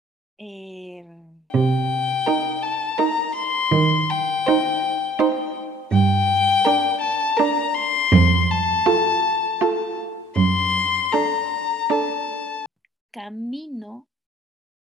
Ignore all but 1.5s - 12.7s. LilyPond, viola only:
\new Staff \with { instrumentName = "Viola" } { \time 3/4 \key c \dorian \tempo 4 = 81 r4 ees'4 ees'4 | r4 ees'4 ees'4 | \key g \minor r4 d'4 d'4 | r4 f'4 f'4 |
r4 d'4 d'4 | }